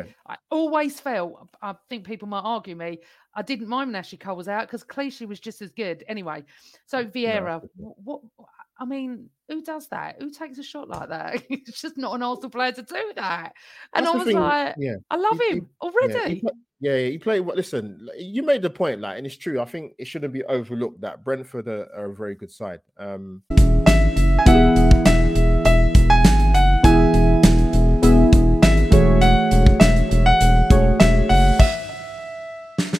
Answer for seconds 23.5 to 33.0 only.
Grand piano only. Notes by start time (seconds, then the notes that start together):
Already playing: E5
23.86 E5
24.39 G#5
24.47 F#5
25.06 E5
25.65 E5
26.10 G#5
26.54 F#5
26.84 G#5
28.62 E5
29.21 F#5
29.80 E5
30.26 F#5
31.00 E5
31.29 F#5
31.59 E5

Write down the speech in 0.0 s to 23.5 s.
Yeah. I always felt. I think people might argue me. I didn't mind when Ashley Cole was out because Clichy was just as good. Anyway, so Vieira, wh- what? I mean, who does that? Who takes a shot like that? it's just not an Arsenal player to do that. And That's I was thing, like, yeah. I love He- he- him already. Yeah, he, pla- yeah, he played. What? Listen, you made the point, like, and it's true. I think it shouldn't be overlooked that Brentford are, are a very good side, um,